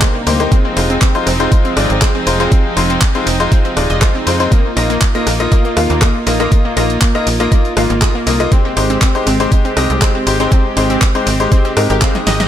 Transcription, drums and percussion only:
0.01 kick loud
0.01 cross-stick medium
0.01 clap loud
0.01 closed hi-hat medium
0.27 open hi-hat loud
0.27 ride medium
0.40 closed hi-hat medium
0.52 kick loud
0.52 closed hi-hat medium
0.77 open hi-hat loud
0.77 ride medium
0.90 closed hi-hat medium
1.01 kick loud
1.01 clap loud
1.01 closed hi-hat medium
1.15 closed hi-hat soft
1.27 cross-stick medium
1.27 open hi-hat loud
1.27 ride medium
1.40 closed hi-hat medium
1.52 kick loud
1.52 closed hi-hat medium
1.65 closed hi-hat soft
1.77 cross-stick medium
1.77 open hi-hat loud
1.77 ride medium
1.90 closed hi-hat medium
2.01 kick loud
2.01 cross-stick medium
2.01 clap loud
2.01 closed hi-hat medium
2.27 open hi-hat loud
2.27 ride medium
2.40 closed hi-hat soft
2.52 kick loud
2.52 closed hi-hat medium
2.77 open hi-hat loud
2.77 ride medium
2.90 closed hi-hat medium
3.01 kick loud
3.01 clap loud
3.01 closed hi-hat medium
3.15 closed hi-hat soft
3.27 open hi-hat loud
3.27 ride medium
3.40 closed hi-hat soft
3.52 kick loud
3.52 closed hi-hat medium
3.65 closed hi-hat soft
3.77 cross-stick medium
3.77 open hi-hat loud
3.77 ride medium
3.90 closed hi-hat medium
4.01 kick loud
4.01 cross-stick medium
4.01 clap loud
4.01 closed hi-hat medium
4.27 open hi-hat loud
4.27 ride medium
4.40 closed hi-hat medium
4.52 kick loud
4.52 closed hi-hat medium
4.77 open hi-hat loud
4.77 ride medium
4.90 closed hi-hat soft
5.01 kick loud
5.01 clap loud
5.01 closed hi-hat medium
5.15 closed hi-hat soft
5.27 cross-stick medium
5.27 open hi-hat loud
5.27 ride medium
5.40 closed hi-hat medium
5.52 kick loud
5.52 closed hi-hat medium
5.65 closed hi-hat soft
5.77 cross-stick medium
5.77 open hi-hat loud
5.77 ride medium
5.90 closed hi-hat medium
6.01 kick loud
6.01 cross-stick medium
6.01 clap loud
6.01 closed hi-hat medium
6.27 open hi-hat loud
6.27 ride medium
6.40 closed hi-hat soft
6.52 kick loud
6.52 closed hi-hat medium
6.77 open hi-hat loud
6.77 ride medium
6.90 closed hi-hat medium
7.01 kick loud
7.01 clap loud
7.01 closed hi-hat medium
7.15 closed hi-hat soft
7.27 open hi-hat loud
7.27 ride medium
7.40 closed hi-hat medium
7.52 kick loud
7.52 closed hi-hat medium
7.65 closed hi-hat soft
7.77 cross-stick medium
7.77 open hi-hat loud
7.77 ride medium
7.90 closed hi-hat medium
8.01 kick loud
8.01 cross-stick medium
8.01 clap loud
8.01 closed hi-hat medium
8.27 open hi-hat loud
8.27 ride medium
8.40 closed hi-hat medium
8.52 kick loud
8.52 closed hi-hat medium
8.77 open hi-hat loud
8.77 ride medium
8.90 closed hi-hat medium
9.01 kick loud
9.01 clap loud
9.01 closed hi-hat medium
9.15 closed hi-hat soft
9.27 cross-stick medium
9.27 open hi-hat loud
9.27 ride medium
9.40 closed hi-hat medium
9.52 kick loud
9.52 closed hi-hat medium
9.65 closed hi-hat soft
9.77 cross-stick medium
9.77 open hi-hat loud
9.77 ride medium
9.90 closed hi-hat medium
10.01 kick loud
10.01 cross-stick medium
10.01 clap loud
10.01 closed hi-hat medium
10.27 open hi-hat loud
10.27 ride medium
10.40 closed hi-hat medium
10.52 kick loud
10.52 closed hi-hat medium
10.77 open hi-hat loud
10.77 ride medium
10.90 closed hi-hat medium
11.01 kick loud
11.01 clap loud
11.01 closed hi-hat medium
11.15 closed hi-hat soft
11.27 open hi-hat loud
11.27 ride medium
11.40 closed hi-hat medium
11.52 kick loud
11.52 closed hi-hat medium
11.65 closed hi-hat soft
11.77 cross-stick medium
11.77 open hi-hat loud
11.77 ride medium
11.90 closed hi-hat medium
12.01 kick loud
12.01 cross-stick medium
12.01 clap loud
12.01 closed hi-hat medium
12.15 snare medium
12.15 closed hi-hat soft
12.27 snare medium
12.27 open hi-hat loud
12.27 ride medium
12.40 snare medium
12.40 closed hi-hat medium

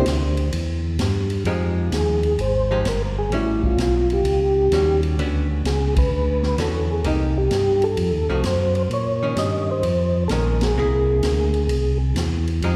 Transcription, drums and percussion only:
0.06 snare medium
0.06 hi-hat pedal medium
0.06 ride medium
0.37 ride medium
0.53 ride medium
0.99 snare medium
0.99 hi-hat pedal soft
0.99 ride medium
1.30 ride soft
1.45 ride medium
1.92 snare medium
1.92 hi-hat pedal medium
1.92 ride medium
2.23 ride soft
2.39 ride soft
2.85 snare medium
2.85 hi-hat pedal soft
2.85 ride medium
3.32 ride medium
3.63 kick medium
3.78 snare medium
3.78 hi-hat pedal medium
3.78 ride medium
4.10 ride soft
4.25 ride medium
4.72 snare medium
4.72 hi-hat pedal medium
4.72 ride medium
5.03 ride soft
5.19 ride soft
5.65 snare medium
5.65 hi-hat pedal medium
5.65 ride medium
5.96 kick medium
5.96 ride medium
6.43 snare soft
6.58 snare medium
6.58 hi-hat pedal medium
6.58 ride medium
7.04 ride medium
7.51 snare medium
7.51 hi-hat pedal soft
7.51 ride medium
7.82 ride soft
7.97 ride medium
8.44 snare medium
8.44 hi-hat pedal medium
8.44 ride medium
8.75 ride soft
8.91 ride medium
9.37 snare medium
9.37 hi-hat pedal medium
9.37 ride medium
9.83 ride medium
10.29 snare medium
10.29 hi-hat pedal medium
10.29 ride medium
10.61 snare medium
10.61 ride medium
11.23 snare medium
11.23 hi-hat pedal medium
11.23 ride medium
11.54 ride soft
11.69 ride medium
12.16 snare medium
12.16 hi-hat pedal medium
12.16 ride medium
12.47 ride soft
12.62 ride medium

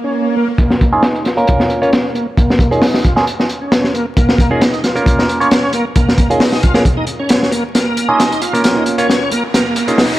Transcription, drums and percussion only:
0.58 kick loud
0.58 closed hi-hat medium
0.70 snare soft
0.81 kick medium
0.81 closed hi-hat medium
1.03 snare loud
1.03 closed hi-hat medium
1.15 closed hi-hat soft
1.25 snare soft
1.25 closed hi-hat medium
1.38 closed hi-hat soft
1.47 kick loud
1.47 closed hi-hat medium
1.60 snare medium
1.70 closed hi-hat medium
1.83 closed hi-hat soft
1.93 snare loud
1.93 closed hi-hat medium
2.15 closed hi-hat medium
2.37 kick loud
2.37 closed hi-hat medium
2.50 snare medium
2.59 kick loud
2.59 closed hi-hat medium
2.72 closed hi-hat soft
2.82 snare loud
2.82 open hi-hat medium
2.94 snare medium
3.04 kick medium
3.04 closed hi-hat medium
3.17 snare soft
3.27 closed hi-hat medium
3.40 snare soft
3.49 closed hi-hat medium
3.72 snare loud
3.72 closed hi-hat medium
3.84 snare soft
3.95 closed hi-hat medium
4.17 kick loud
4.17 closed hi-hat medium
4.29 snare medium
4.38 kick medium
4.38 closed hi-hat medium
4.61 snare loud
4.61 closed hi-hat medium
4.74 closed hi-hat soft
4.84 snare soft
4.84 closed hi-hat medium
4.96 closed hi-hat soft
5.06 kick loud
5.06 closed hi-hat medium
5.19 snare medium
5.29 closed hi-hat medium
5.41 closed hi-hat soft
5.51 snare loud
5.51 closed hi-hat medium
5.73 closed hi-hat medium
5.96 kick loud
5.96 closed hi-hat medium
6.09 snare soft
6.18 kick medium
6.18 closed hi-hat medium
6.31 closed hi-hat soft
6.40 snare loud
6.40 open hi-hat medium
6.52 snare medium
6.63 kick medium
6.63 closed hi-hat medium
6.74 snare medium
6.85 kick medium
6.85 closed hi-hat medium
7.07 closed hi-hat medium
7.29 snare loud
7.29 closed hi-hat medium
7.43 snare soft
7.52 closed hi-hat medium
7.75 snare medium
7.75 closed hi-hat medium
7.97 closed hi-hat medium
8.20 snare soft
8.20 closed hi-hat medium
8.32 closed hi-hat soft
8.42 closed hi-hat medium
8.55 closed hi-hat soft
8.64 snare medium
8.64 closed hi-hat medium
8.86 closed hi-hat medium
8.98 closed hi-hat soft
9.10 snare medium
9.10 closed hi-hat medium
9.31 closed hi-hat medium
9.54 snare medium
9.54 closed hi-hat loud
9.76 closed hi-hat medium
9.88 closed hi-hat soft
9.98 snare medium
9.98 open hi-hat medium

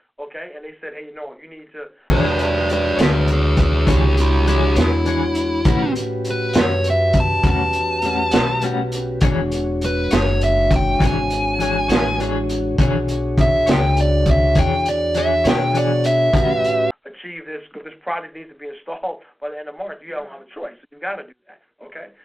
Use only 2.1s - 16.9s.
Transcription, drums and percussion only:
2.39 closed hi-hat medium
2.69 closed hi-hat soft
2.98 snare loud
2.98 closed hi-hat medium
3.28 closed hi-hat medium
3.57 kick medium
3.57 closed hi-hat medium
3.87 kick medium
3.87 closed hi-hat medium
4.17 closed hi-hat medium
4.47 closed hi-hat medium
4.76 snare medium
4.76 closed hi-hat medium
5.06 closed hi-hat medium
5.35 closed hi-hat medium
5.65 kick medium
5.65 closed hi-hat medium
5.96 closed hi-hat medium
6.25 closed hi-hat soft
6.53 snare medium
6.53 closed hi-hat medium
6.84 closed hi-hat medium
7.13 kick medium
7.13 closed hi-hat medium
7.43 kick medium
7.43 closed hi-hat medium
7.73 closed hi-hat medium
8.02 closed hi-hat medium
8.31 snare medium
8.31 closed hi-hat medium
8.61 closed hi-hat medium
8.92 closed hi-hat medium
9.21 kick medium
9.21 closed hi-hat medium
9.52 closed hi-hat medium
9.81 closed hi-hat medium
10.11 snare medium
10.11 closed hi-hat medium
10.41 closed hi-hat medium
10.71 kick medium
10.71 closed hi-hat medium
11.00 kick medium
11.00 closed hi-hat medium
11.30 closed hi-hat medium
11.60 closed hi-hat medium
11.89 snare medium
11.89 closed hi-hat medium
12.20 closed hi-hat soft
12.49 closed hi-hat medium
12.78 kick medium
12.78 closed hi-hat medium
13.08 closed hi-hat medium
13.38 kick medium
13.38 closed hi-hat medium
13.67 snare medium
13.67 closed hi-hat medium
13.97 closed hi-hat medium
14.26 kick medium
14.26 closed hi-hat medium
14.55 kick medium
14.55 closed hi-hat medium
14.85 closed hi-hat medium
15.14 closed hi-hat medium
15.45 snare medium
15.45 closed hi-hat medium
15.75 closed hi-hat medium
16.04 closed hi-hat medium
16.34 kick medium
16.34 closed hi-hat medium
16.64 closed hi-hat soft

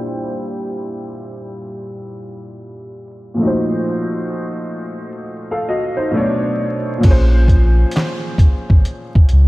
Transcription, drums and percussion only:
7.03 kick loud
7.03 closed hi-hat medium
7.03 crash medium
7.48 kick medium
7.48 closed hi-hat medium
7.91 closed hi-hat loud
7.97 snare loud
7.97 clap medium
8.38 kick medium
8.38 closed hi-hat medium
8.70 kick medium
8.85 closed hi-hat medium
9.15 kick medium
9.29 closed hi-hat medium

